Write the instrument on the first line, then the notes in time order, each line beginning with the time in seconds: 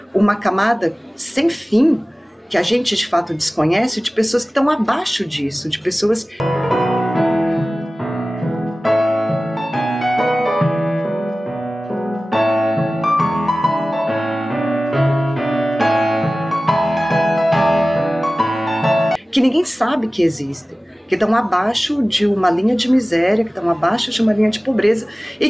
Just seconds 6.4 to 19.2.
grand piano
Already playing: F#1 F#2 E3 F#3 C#4
6.54 G#4
6.63 A#4
6.70 B1 B2 D#3 F#3 B3 D#4 F#4 B4
6.98 F#4
7.08 D#4
7.15 E2 E3 G#3 B3 E4
7.57 E3 G#3 B3
7.99 B1 B2
8.42 E3 G#3 B3
8.84 A2 C#4 A4 C#5 E5
9.29 E3 A3 C#4
9.57 A5
9.73 B2 D#4 G#5
10.01 F#5
10.17 D#3 A3 B3 B4 D#5 F#5
10.45 G#4 B4 D5
10.61 E3 G#4
11.04 F#3 G#3 B3
11.46 B2
11.90 F#3 G#3 B3
12.32 A2 C#4 C#5 E5 A5
12.77 E3 A3 C#4
13.04 D6
13.19 E2 G#3 C#6
13.48 B5
13.63 E3 G#3 D4 E5 G#5 B5
13.93 C#5 E5 A5
14.07 A2 C#4
14.50 B2 D4
14.93 C#3 E4
15.36 B2 D4
15.80 A2 C#4 C#5 E5 G#5
16.23 E3 A3 C#4
16.51 C#6
16.68 E2 G#3 E5 G#5 B5
16.97 G#5
17.10 E3 G#3 B3 B4 E5 G#5
17.38 E5
17.52 E2 G#3 D5 E5 G#5
17.95 E3 B3 D4
18.23 C#6
18.39 A2 C#4 B5
18.67 A5
18.82 E3 A3 C#4 C#5 E5 A5
19.11 F#5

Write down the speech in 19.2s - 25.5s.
que ninguém sabe que existem, que estão abaixo de uma linha de miséria, que estão abaixo de uma linha de pobreza e